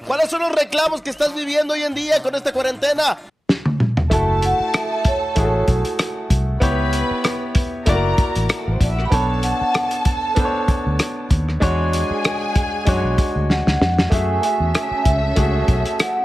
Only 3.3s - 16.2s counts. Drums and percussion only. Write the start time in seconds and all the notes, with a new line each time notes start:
3.49 snare
3.66 high tom
3.80 mid tom
3.97 floor tom
4.11 kick, closed hi-hat
4.42 closed hi-hat
4.74 cross-stick, closed hi-hat
5.05 kick, closed hi-hat
5.36 kick, closed hi-hat
5.68 kick, closed hi-hat
5.85 closed hi-hat
5.99 cross-stick, closed hi-hat
6.30 kick, closed hi-hat
6.61 kick, closed hi-hat
6.93 closed hi-hat
7.24 cross-stick, closed hi-hat
7.55 kick, closed hi-hat
7.86 kick, closed hi-hat
8.18 kick, closed hi-hat
8.36 closed hi-hat
8.49 cross-stick, closed hi-hat
8.81 kick, cross-stick, closed hi-hat
8.99 cross-stick
9.12 kick, closed hi-hat
9.43 closed hi-hat
9.74 cross-stick, closed hi-hat
9.91 closed hi-hat
10.05 kick, closed hi-hat
10.36 kick, closed hi-hat
10.68 kick, closed hi-hat
10.99 cross-stick, closed hi-hat
11.31 kick, cross-stick, closed hi-hat
11.49 cross-stick
11.62 kick, closed hi-hat
11.93 closed hi-hat
12.25 cross-stick, closed hi-hat
12.56 kick, closed hi-hat
12.87 kick, closed hi-hat
13.18 kick, closed hi-hat
13.50 snare
13.67 snare
13.82 snare
13.99 snare
14.12 kick, closed hi-hat
14.43 closed hi-hat
14.75 cross-stick, closed hi-hat
15.05 kick, closed hi-hat
15.36 kick, closed hi-hat
15.68 kick, closed hi-hat
15.86 closed hi-hat
16.00 cross-stick, closed hi-hat